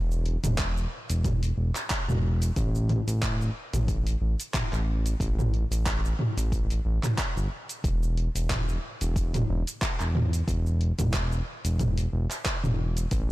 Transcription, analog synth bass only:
0, 0, Header, 1, 2, 480
1, 0, Start_track
1, 0, Tempo, 659341
1, 1868, Time_signature, 4, 2, 24, 8
1, 9695, End_track
2, 0, Start_track
2, 0, Title_t, "Analog synth bass"
2, 0, Program_c, 0, 38
2, 0, Note_on_c, 0, 28, 105
2, 271, Note_off_c, 0, 28, 0
2, 318, Note_on_c, 0, 28, 86
2, 627, Note_off_c, 0, 28, 0
2, 798, Note_on_c, 0, 28, 96
2, 1107, Note_off_c, 0, 28, 0
2, 1147, Note_on_c, 0, 28, 81
2, 1249, Note_off_c, 0, 28, 0
2, 1517, Note_on_c, 0, 28, 91
2, 1827, Note_off_c, 0, 28, 0
2, 1867, Note_on_c, 0, 33, 96
2, 2191, Note_off_c, 0, 33, 0
2, 2238, Note_on_c, 0, 33, 84
2, 2547, Note_off_c, 0, 33, 0
2, 2718, Note_on_c, 0, 33, 90
2, 3027, Note_off_c, 0, 33, 0
2, 3066, Note_on_c, 0, 33, 86
2, 3168, Note_off_c, 0, 33, 0
2, 3438, Note_on_c, 0, 33, 94
2, 3747, Note_off_c, 0, 33, 0
2, 3785, Note_on_c, 0, 33, 101
2, 4110, Note_off_c, 0, 33, 0
2, 4157, Note_on_c, 0, 33, 83
2, 4466, Note_off_c, 0, 33, 0
2, 4638, Note_on_c, 0, 33, 90
2, 4947, Note_off_c, 0, 33, 0
2, 4987, Note_on_c, 0, 33, 88
2, 5089, Note_off_c, 0, 33, 0
2, 5359, Note_on_c, 0, 31, 100
2, 5443, Note_off_c, 0, 31, 0
2, 5708, Note_on_c, 0, 28, 102
2, 6031, Note_off_c, 0, 28, 0
2, 6081, Note_on_c, 0, 28, 86
2, 6388, Note_off_c, 0, 28, 0
2, 6562, Note_on_c, 0, 28, 89
2, 6869, Note_off_c, 0, 28, 0
2, 6911, Note_on_c, 0, 28, 93
2, 7011, Note_off_c, 0, 28, 0
2, 7283, Note_on_c, 0, 28, 90
2, 7589, Note_off_c, 0, 28, 0
2, 7627, Note_on_c, 0, 28, 106
2, 7951, Note_off_c, 0, 28, 0
2, 8001, Note_on_c, 0, 28, 92
2, 8308, Note_off_c, 0, 28, 0
2, 8478, Note_on_c, 0, 28, 89
2, 8787, Note_off_c, 0, 28, 0
2, 8830, Note_on_c, 0, 28, 84
2, 8930, Note_off_c, 0, 28, 0
2, 9199, Note_on_c, 0, 28, 87
2, 9507, Note_off_c, 0, 28, 0
2, 9547, Note_on_c, 0, 33, 104
2, 9695, Note_off_c, 0, 33, 0
2, 9695, End_track
0, 0, End_of_file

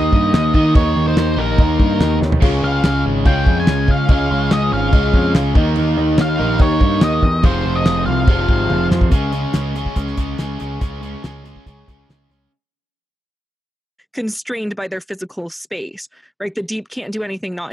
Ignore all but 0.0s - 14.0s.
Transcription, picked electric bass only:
0, 0, Header, 1, 2, 480
1, 0, Start_track
1, 0, Tempo, 418118
1, 868, Time_signature, 4, 2, 24, 8
1, 9991, Tempo, 424628
1, 15961, End_track
2, 0, Start_track
2, 0, Title_t, "Picked electric bass"
2, 0, Program_c, 0, 34
2, 0, Note_on_c, 0, 39, 95
2, 120, Note_off_c, 0, 39, 0
2, 144, Note_on_c, 0, 43, 94
2, 360, Note_off_c, 0, 43, 0
2, 384, Note_on_c, 0, 39, 96
2, 600, Note_off_c, 0, 39, 0
2, 625, Note_on_c, 0, 51, 98
2, 840, Note_off_c, 0, 51, 0
2, 864, Note_on_c, 0, 39, 93
2, 1079, Note_off_c, 0, 39, 0
2, 1103, Note_on_c, 0, 39, 89
2, 1318, Note_off_c, 0, 39, 0
2, 1338, Note_on_c, 0, 39, 93
2, 1555, Note_off_c, 0, 39, 0
2, 1574, Note_on_c, 0, 34, 88
2, 1793, Note_off_c, 0, 34, 0
2, 1817, Note_on_c, 0, 39, 93
2, 2034, Note_off_c, 0, 39, 0
2, 2060, Note_on_c, 0, 43, 88
2, 2276, Note_off_c, 0, 43, 0
2, 2297, Note_on_c, 0, 39, 93
2, 2514, Note_off_c, 0, 39, 0
2, 2544, Note_on_c, 0, 39, 90
2, 2758, Note_off_c, 0, 39, 0
2, 2779, Note_on_c, 0, 37, 91
2, 2995, Note_off_c, 0, 37, 0
2, 3018, Note_on_c, 0, 37, 80
2, 3234, Note_off_c, 0, 37, 0
2, 3268, Note_on_c, 0, 37, 87
2, 3479, Note_off_c, 0, 37, 0
2, 3511, Note_on_c, 0, 32, 85
2, 3721, Note_off_c, 0, 32, 0
2, 3742, Note_on_c, 0, 37, 94
2, 3956, Note_off_c, 0, 37, 0
2, 3978, Note_on_c, 0, 41, 90
2, 4194, Note_off_c, 0, 41, 0
2, 4225, Note_on_c, 0, 37, 89
2, 4437, Note_off_c, 0, 37, 0
2, 4456, Note_on_c, 0, 49, 93
2, 4672, Note_off_c, 0, 49, 0
2, 4696, Note_on_c, 0, 37, 91
2, 4913, Note_off_c, 0, 37, 0
2, 4944, Note_on_c, 0, 37, 94
2, 5157, Note_off_c, 0, 37, 0
2, 5179, Note_on_c, 0, 37, 96
2, 5394, Note_off_c, 0, 37, 0
2, 5422, Note_on_c, 0, 32, 90
2, 5636, Note_off_c, 0, 32, 0
2, 5659, Note_on_c, 0, 37, 90
2, 5874, Note_off_c, 0, 37, 0
2, 5896, Note_on_c, 0, 41, 92
2, 6112, Note_off_c, 0, 41, 0
2, 6147, Note_on_c, 0, 37, 91
2, 6359, Note_off_c, 0, 37, 0
2, 6377, Note_on_c, 0, 39, 97
2, 6593, Note_off_c, 0, 39, 0
2, 6629, Note_on_c, 0, 39, 91
2, 6840, Note_off_c, 0, 39, 0
2, 6862, Note_on_c, 0, 39, 91
2, 7076, Note_off_c, 0, 39, 0
2, 7102, Note_on_c, 0, 39, 98
2, 7316, Note_off_c, 0, 39, 0
2, 7344, Note_on_c, 0, 34, 96
2, 7558, Note_off_c, 0, 34, 0
2, 7575, Note_on_c, 0, 39, 101
2, 7793, Note_off_c, 0, 39, 0
2, 7811, Note_on_c, 0, 43, 97
2, 8031, Note_off_c, 0, 43, 0
2, 8064, Note_on_c, 0, 39, 93
2, 8278, Note_off_c, 0, 39, 0
2, 8294, Note_on_c, 0, 40, 101
2, 8536, Note_on_c, 0, 29, 92
2, 8554, Note_off_c, 0, 40, 0
2, 8755, Note_off_c, 0, 29, 0
2, 8790, Note_on_c, 0, 29, 89
2, 9002, Note_off_c, 0, 29, 0
2, 9028, Note_on_c, 0, 29, 98
2, 9242, Note_off_c, 0, 29, 0
2, 9268, Note_on_c, 0, 36, 92
2, 9482, Note_off_c, 0, 36, 0
2, 9499, Note_on_c, 0, 29, 99
2, 9718, Note_off_c, 0, 29, 0
2, 9742, Note_on_c, 0, 32, 89
2, 9960, Note_off_c, 0, 32, 0
2, 9987, Note_on_c, 0, 29, 92
2, 10201, Note_off_c, 0, 29, 0
2, 10233, Note_on_c, 0, 41, 94
2, 10458, Note_off_c, 0, 41, 0
2, 10458, Note_on_c, 0, 37, 84
2, 10828, Note_off_c, 0, 37, 0
2, 10947, Note_on_c, 0, 37, 79
2, 11313, Note_off_c, 0, 37, 0
2, 11414, Note_on_c, 0, 37, 86
2, 11600, Note_off_c, 0, 37, 0
2, 11658, Note_on_c, 0, 37, 83
2, 11843, Note_off_c, 0, 37, 0
2, 11910, Note_on_c, 0, 37, 74
2, 12090, Note_off_c, 0, 37, 0
2, 12148, Note_on_c, 0, 37, 78
2, 12329, Note_off_c, 0, 37, 0
2, 12377, Note_on_c, 0, 37, 83
2, 12747, Note_off_c, 0, 37, 0
2, 12866, Note_on_c, 0, 37, 78
2, 13233, Note_off_c, 0, 37, 0
2, 13336, Note_on_c, 0, 37, 73
2, 13522, Note_off_c, 0, 37, 0
2, 13585, Note_on_c, 0, 37, 73
2, 13768, Note_off_c, 0, 37, 0
2, 13822, Note_on_c, 0, 37, 65
2, 14007, Note_off_c, 0, 37, 0
2, 14053, Note_on_c, 0, 37, 73
2, 14241, Note_off_c, 0, 37, 0
2, 15961, End_track
0, 0, End_of_file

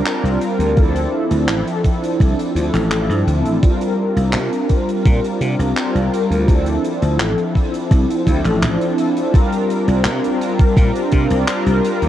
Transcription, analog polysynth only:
0, 0, Header, 1, 2, 480
1, 0, Start_track
1, 0, Tempo, 714286
1, 517, Time_signature, 4, 2, 24, 8
1, 8118, End_track
2, 0, Start_track
2, 0, Title_t, "Analog polysynth"
2, 0, Program_c, 0, 90
2, 0, Control_c, 0, 64, 127
2, 30, Note_on_c, 0, 55, 90
2, 32, Note_on_c, 0, 60, 84
2, 35, Note_on_c, 0, 62, 83
2, 39, Note_on_c, 0, 65, 82
2, 40, Note_on_c, 0, 70, 102
2, 486, Note_off_c, 0, 55, 0
2, 486, Note_off_c, 0, 60, 0
2, 488, Note_off_c, 0, 62, 0
2, 490, Note_off_c, 0, 65, 0
2, 490, Note_off_c, 0, 70, 0
2, 510, Note_on_c, 0, 53, 87
2, 514, Note_on_c, 0, 60, 78
2, 519, Note_on_c, 0, 62, 79
2, 525, Note_on_c, 0, 64, 80
2, 526, Control_c, 0, 64, 0
2, 529, Note_on_c, 0, 69, 97
2, 637, Control_c, 0, 64, 127
2, 1926, Note_off_c, 0, 53, 0
2, 1927, Note_off_c, 0, 60, 0
2, 1930, Note_off_c, 0, 62, 0
2, 1933, Note_off_c, 0, 64, 0
2, 1935, Note_off_c, 0, 69, 0
2, 1952, Note_on_c, 0, 53, 90
2, 1953, Note_on_c, 0, 60, 84
2, 1957, Note_on_c, 0, 62, 85
2, 1960, Note_on_c, 0, 64, 84
2, 1961, Note_on_c, 0, 69, 102
2, 2406, Note_off_c, 0, 53, 0
2, 2407, Note_off_c, 0, 60, 0
2, 2409, Note_off_c, 0, 62, 0
2, 2410, Note_off_c, 0, 64, 0
2, 2411, Note_off_c, 0, 69, 0
2, 2425, Note_on_c, 0, 55, 86
2, 2430, Note_on_c, 0, 60, 80
2, 2436, Note_on_c, 0, 62, 80
2, 2439, Note_on_c, 0, 65, 79
2, 2445, Control_c, 0, 64, 0
2, 2447, Note_on_c, 0, 70, 96
2, 2570, Control_c, 0, 64, 127
2, 3843, Note_off_c, 0, 55, 0
2, 3846, Note_off_c, 0, 60, 0
2, 3848, Note_off_c, 0, 62, 0
2, 3850, Note_off_c, 0, 65, 0
2, 3854, Note_off_c, 0, 70, 0
2, 3868, Note_on_c, 0, 55, 92
2, 3872, Note_on_c, 0, 60, 85
2, 3873, Note_on_c, 0, 62, 86
2, 3876, Note_on_c, 0, 65, 87
2, 3878, Note_on_c, 0, 70, 102
2, 4324, Note_off_c, 0, 55, 0
2, 4326, Note_off_c, 0, 60, 0
2, 4327, Note_off_c, 0, 62, 0
2, 4328, Note_off_c, 0, 65, 0
2, 4329, Note_off_c, 0, 70, 0
2, 4343, Note_on_c, 0, 53, 86
2, 4348, Note_on_c, 0, 60, 78
2, 4352, Note_on_c, 0, 62, 78
2, 4358, Note_on_c, 0, 64, 80
2, 4365, Note_on_c, 0, 69, 93
2, 4367, Control_c, 0, 64, 0
2, 4502, Control_c, 0, 64, 127
2, 5527, Note_off_c, 0, 53, 0
2, 5529, Note_off_c, 0, 60, 0
2, 5531, Note_off_c, 0, 62, 0
2, 5534, Note_off_c, 0, 64, 0
2, 5538, Note_off_c, 0, 69, 0
2, 5543, Note_on_c, 0, 53, 102
2, 5548, Note_on_c, 0, 60, 94
2, 5553, Note_on_c, 0, 62, 88
2, 5558, Note_on_c, 0, 64, 94
2, 5564, Note_on_c, 0, 69, 114
2, 6242, Note_off_c, 0, 53, 0
2, 6244, Note_off_c, 0, 60, 0
2, 6247, Note_off_c, 0, 62, 0
2, 6250, Note_off_c, 0, 64, 0
2, 6253, Note_off_c, 0, 69, 0
2, 6260, Note_on_c, 0, 55, 85
2, 6265, Note_on_c, 0, 60, 79
2, 6270, Note_on_c, 0, 62, 80
2, 6277, Note_on_c, 0, 65, 78
2, 6280, Note_on_c, 0, 70, 95
2, 6286, Control_c, 0, 64, 0
2, 6406, Control_c, 0, 64, 127
2, 7680, Note_off_c, 0, 55, 0
2, 7683, Note_off_c, 0, 60, 0
2, 7686, Note_off_c, 0, 62, 0
2, 7689, Note_off_c, 0, 65, 0
2, 7690, Note_off_c, 0, 70, 0
2, 7708, Note_on_c, 0, 55, 91
2, 7714, Note_on_c, 0, 60, 84
2, 7716, Note_on_c, 0, 62, 83
2, 7716, Note_on_c, 0, 65, 85
2, 7718, Note_on_c, 0, 70, 100
2, 8118, Note_off_c, 0, 55, 0
2, 8118, Note_off_c, 0, 60, 0
2, 8118, Note_off_c, 0, 62, 0
2, 8118, Note_off_c, 0, 65, 0
2, 8118, Note_off_c, 0, 70, 0
2, 8118, End_track
0, 0, End_of_file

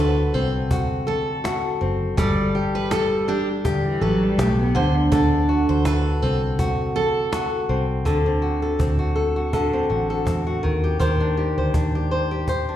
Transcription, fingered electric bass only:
0, 0, Header, 1, 2, 480
1, 0, Start_track
1, 0, Tempo, 736196
1, 1418, Time_signature, 4, 2, 24, 8
1, 8316, End_track
2, 0, Start_track
2, 0, Title_t, "Fingered electric bass"
2, 0, Program_c, 0, 33
2, 0, Note_on_c, 0, 38, 86
2, 193, Note_off_c, 0, 38, 0
2, 223, Note_on_c, 0, 36, 81
2, 1155, Note_off_c, 0, 36, 0
2, 1182, Note_on_c, 0, 30, 78
2, 1401, Note_off_c, 0, 30, 0
2, 1422, Note_on_c, 0, 31, 88
2, 2486, Note_off_c, 0, 31, 0
2, 2617, Note_on_c, 0, 33, 84
2, 2838, Note_off_c, 0, 33, 0
2, 2857, Note_on_c, 0, 35, 87
2, 3078, Note_off_c, 0, 35, 0
2, 3101, Note_on_c, 0, 38, 95
2, 3320, Note_off_c, 0, 38, 0
2, 3339, Note_on_c, 0, 38, 101
2, 3684, Note_off_c, 0, 38, 0
2, 3711, Note_on_c, 0, 38, 89
2, 4032, Note_off_c, 0, 38, 0
2, 4059, Note_on_c, 0, 36, 79
2, 4991, Note_off_c, 0, 36, 0
2, 5016, Note_on_c, 0, 36, 89
2, 5237, Note_off_c, 0, 36, 0
2, 5253, Note_on_c, 0, 38, 76
2, 5708, Note_off_c, 0, 38, 0
2, 5736, Note_on_c, 0, 38, 73
2, 6430, Note_off_c, 0, 38, 0
2, 6457, Note_on_c, 0, 33, 72
2, 6677, Note_off_c, 0, 33, 0
2, 6692, Note_on_c, 0, 40, 74
2, 6914, Note_off_c, 0, 40, 0
2, 6942, Note_on_c, 0, 39, 81
2, 7160, Note_off_c, 0, 39, 0
2, 7173, Note_on_c, 0, 39, 81
2, 7520, Note_off_c, 0, 39, 0
2, 7547, Note_on_c, 0, 38, 71
2, 7646, Note_off_c, 0, 38, 0
2, 7656, Note_on_c, 0, 39, 71
2, 8316, Note_off_c, 0, 39, 0
2, 8316, End_track
0, 0, End_of_file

